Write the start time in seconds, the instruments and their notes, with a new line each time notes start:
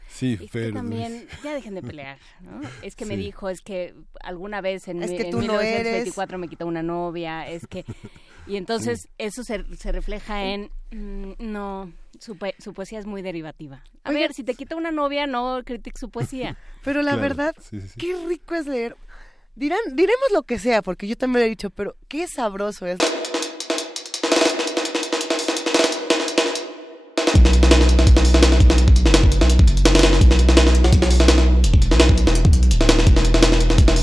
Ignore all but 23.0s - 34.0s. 23.03 snare, closed hi-hat
23.07 closed hi-hat
23.25 closed hi-hat
23.34 snare
23.42 closed hi-hat
23.60 closed hi-hat
23.70 snare
23.78 closed hi-hat
23.96 closed hi-hat
24.06 closed hi-hat
24.14 closed hi-hat
24.23 snare
24.32 snare, closed hi-hat
24.36 snare, closed hi-hat
24.41 snare, closed hi-hat
24.45 snare, closed hi-hat
24.50 closed hi-hat
24.59 snare
24.67 closed hi-hat
24.77 snare
24.85 closed hi-hat
24.95 snare
25.03 closed hi-hat
25.13 snare
25.21 closed hi-hat
25.30 snare
25.39 open hi-hat
25.48 snare
25.57 closed hi-hat
25.66 snare
25.74 snare, closed hi-hat
25.79 snare, closed hi-hat
25.84 snare, closed hi-hat
25.92 closed hi-hat
26.10 snare, closed hi-hat
26.20 snare
26.28 closed hi-hat
26.38 snare, closed hi-hat
26.46 snare
26.55 closed hi-hat
27.18 snare
27.27 snare
27.35 sub bass B1, kick, closed hi-hat
27.45 snare
27.53 closed hi-hat
27.63 snare
27.71 snare, closed hi-hat
27.81 snare
27.89 closed hi-hat
27.99 sub bass B1, snare
28.07 kick, closed hi-hat
28.17 snare
28.25 open hi-hat
28.34 snare
28.43 snare, closed hi-hat
28.52 snare
28.60 kick, closed hi-hat
28.70 snare
28.78 closed hi-hat
28.88 kick
28.96 closed hi-hat
29.06 sub bass F#1, snare
29.14 snare, closed hi-hat
29.24 kick
29.32 closed hi-hat
29.41 sub bass B1, snare
29.50 closed hi-hat
29.59 kick
29.68 sub bass F#1, closed hi-hat
29.77 closed hi-hat
29.85 snare, closed hi-hat
29.95 snare, closed hi-hat
29.99 snare, closed hi-hat
30.03 snare, closed hi-hat
30.13 snare
30.21 sub bass B1, kick, closed hi-hat
30.31 snare
30.39 closed hi-hat
30.49 snare
30.57 snare, closed hi-hat
30.67 snare
30.75 closed hi-hat
30.84 sub bass B1, snare
30.93 kick, closed hi-hat
31.02 snare
31.11 open hi-hat
31.20 snare
31.28 snare, closed hi-hat
31.38 snare
31.64 sub bass E1, closed hi-hat
31.74 kick
31.82 closed hi-hat
31.91 sub bass B1, snare
32.00 snare, closed hi-hat
32.09 kick
32.18 closed hi-hat
32.27 sub bass E1, snare
32.35 closed hi-hat
32.45 kick
32.53 sub bass B1, closed hi-hat
32.63 closed hi-hat
32.71 sub bass D1, closed hi-hat
32.81 snare
32.89 snare, closed hi-hat
32.98 sub bass E1, snare
33.07 sub bass E1, kick, closed hi-hat
33.16 snare
33.25 closed hi-hat
33.34 snare
33.43 snare, closed hi-hat
33.52 snare
33.61 closed hi-hat
33.70 sub bass E1, snare
33.78 kick, closed hi-hat
33.88 snare
33.96 open hi-hat